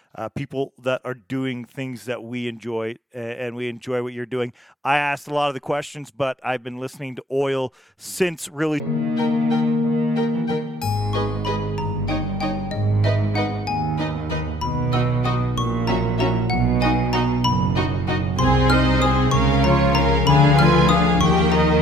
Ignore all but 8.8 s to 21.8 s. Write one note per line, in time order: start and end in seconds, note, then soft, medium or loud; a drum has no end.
8.80 10.48 A#3 soft
8.80 9.50 A#4 soft
8.86 10.84 D#3 soft
8.86 9.68 D#3 soft
8.86 10.46 A#3 medium
9.17 11.45 D#4 soft
9.17 9.27 A#4 soft
9.17 9.25 G5 soft
9.50 9.59 A#4 soft
9.50 10.84 A#4 soft
9.50 9.60 A#4 soft
9.50 9.58 G5 soft
9.84 10.29 D#3 soft
9.84 13.74 D#5 soft
10.16 10.84 G4 soft
10.16 10.25 A#4 soft
10.16 10.24 G5 soft
10.33 10.40 E3 soft
10.48 10.58 D#3 soft
10.48 10.84 A#3 soft
10.48 10.57 A#4 soft
10.48 10.56 G5 soft
10.82 11.62 G#1 medium
10.82 11.61 G#2 soft
10.82 11.80 G#2 soft
10.82 11.11 G#5 medium
10.82 triangle soft
11.13 11.80 B3 soft
11.13 11.22 G#4 soft
11.13 11.23 B4 soft
11.13 11.23 D#5 soft
11.13 11.43 C#6 medium
11.45 12.39 D#4 soft
11.45 11.54 G#4 soft
11.45 11.81 G#4 soft
11.45 11.54 B4 soft
11.45 11.54 D#5 soft
11.45 11.75 B5 soft
11.77 12.57 G1 medium
11.77 12.57 G2 soft
11.77 12.75 G2 soft
11.77 12.07 A#5 medium
12.08 12.75 A#3 soft
12.08 12.17 D#4 soft
12.08 12.18 C#5 soft
12.08 12.16 D#5 soft
12.08 12.38 G5 medium
12.40 13.03 D#4 soft
12.40 12.49 D#4 soft
12.40 12.75 C#5 soft
12.40 12.49 C#5 soft
12.40 12.49 D#5 soft
12.40 12.70 G5 medium
12.71 13.51 G#1 medium
12.71 13.51 G#2 medium
12.71 14.64 G#2 soft
12.71 13.01 D#5 medium
13.04 15.24 D#4 soft
13.04 13.12 D#4 soft
13.04 13.13 B4 soft
13.04 13.12 D#5 soft
13.04 13.33 E5 medium
13.35 13.98 B3 soft
13.35 13.43 D#4 soft
13.35 13.45 B4 soft
13.35 13.44 D#5 soft
13.35 13.65 F#5 medium
13.67 14.45 D#2 soft
13.67 14.46 D#2 soft
13.67 14.21 A#3 soft
13.67 14.58 G#5 medium
13.98 14.93 B3 soft
13.98 14.06 D#4 soft
13.98 14.06 B4 soft
13.98 14.08 D#5 soft
14.29 14.64 D#3 soft
14.29 14.38 D#4 soft
14.29 14.38 B4 soft
14.29 14.39 D#5 soft
14.61 15.41 B1 medium
14.61 15.59 B2 soft
14.61 15.41 B2 medium
14.61 14.91 B5 medium
14.92 15.59 B3 soft
14.92 15.02 D#4 soft
14.92 15.01 F#4 soft
14.92 15.00 D#5 soft
14.92 15.23 E6 medium
15.24 15.59 D#4 soft
15.24 15.34 D#4 soft
15.24 15.33 F#4 soft
15.24 16.18 F#4 soft
15.24 15.32 D#5 soft
15.24 15.55 D#6 medium
15.56 16.35 A#1 medium
15.56 16.53 A#2 soft
15.56 16.35 A#2 medium
15.56 15.86 C#6 medium
15.87 18.07 F#3 soft
15.87 15.96 C#4 soft
15.87 15.97 F#4 soft
15.87 15.96 E5 soft
15.87 16.17 A#5 medium
16.19 16.28 C#4 soft
16.19 16.53 E4 soft
16.19 18.41 F#4 soft
16.19 16.28 F#4 soft
16.19 16.27 E5 soft
16.19 16.49 A#5 medium
16.50 17.29 B1 medium
16.50 18.41 B2 medium
16.50 17.30 B2 medium
16.50 16.80 F#5 medium
16.81 19.00 D#4 soft
16.81 16.91 D#4 soft
16.81 16.91 F#4 soft
16.81 16.89 D#5 medium
16.81 17.11 G#5 medium
17.13 17.75 B3 soft
17.13 17.23 D#4 soft
17.13 17.22 F#4 soft
17.13 17.21 D#5 soft
17.13 17.42 A#5 medium
17.44 18.23 F#1 medium
17.44 18.23 F#2 medium
17.44 17.98 A#3 soft
17.44 18.35 B5 medium
17.76 18.42 B3 soft
17.76 17.84 D#4 soft
17.76 17.85 F#4 soft
17.76 17.84 D#5 soft
18.08 18.42 F#3 soft
18.08 18.16 D#4 soft
18.08 18.16 F#4 soft
18.08 18.16 D#5 soft
18.38 19.22 C2 medium
18.38 19.22 C3 medium
18.38 19.35 C3 medium
18.38 18.68 C4 medium
18.38 18.68 G#4 medium
18.38 18.68 C5 medium
18.38 18.68 C6 medium
18.70 19.35 G#3 soft
18.70 19.02 D#4 medium
18.70 19.02 C5 medium
18.70 19.02 D#5 medium
18.70 18.99 F6 medium
19.01 19.33 C4 medium
19.01 19.36 D#4 soft
19.01 19.33 G#4 medium
19.01 19.36 G#4 soft
19.01 19.33 C5 medium
19.01 19.31 D#6 medium
19.31 20.16 C#2 medium
19.31 20.29 C#3 medium
19.31 20.16 C#3 medium
19.31 19.62 C#4 medium
19.31 19.62 A#4 medium
19.31 19.62 F5 medium
19.31 19.61 C#6 medium
19.64 20.58 F3 soft
19.64 19.96 F4 soft
19.64 19.96 C#5 medium
19.64 19.93 A#5 medium
19.95 20.27 C#4 soft
19.95 20.88 F4 soft
19.95 20.29 A#4 soft
19.95 20.27 A#4 soft
19.95 20.26 F5 medium
19.95 20.24 A#5 medium
20.27 21.10 D2 medium
20.27 21.23 D3 medium
20.27 21.10 D3 medium
20.27 20.56 D4 medium
20.27 20.56 G#4 medium
20.27 20.56 F5 medium
20.27 20.56 B5 medium
20.57 21.24 F3 medium
20.57 20.89 F4 medium
20.57 20.89 B4 medium
20.57 20.89 G#5 medium
20.57 20.88 F6 medium
20.88 21.21 D4 soft
20.88 21.23 F4 soft
20.88 21.21 G#4 soft
20.88 21.24 G#4 soft
20.88 21.20 F5 medium
20.88 21.18 D#6 medium
21.21 21.81 D#2 medium
21.21 21.81 D#3 medium
21.21 21.50 A#3 medium
21.21 21.51 G4 soft
21.21 21.51 G5 medium
21.21 21.50 C#6 medium
21.52 21.81 D#4 soft
21.52 21.81 A#4 medium
21.52 21.81 D#5 soft
21.52 21.81 A#5 medium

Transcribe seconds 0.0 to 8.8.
uh, people that are doing things that we enjoy, and we enjoy what you're doing. I asked a lot of the questions, but I've been listening to Öil since Really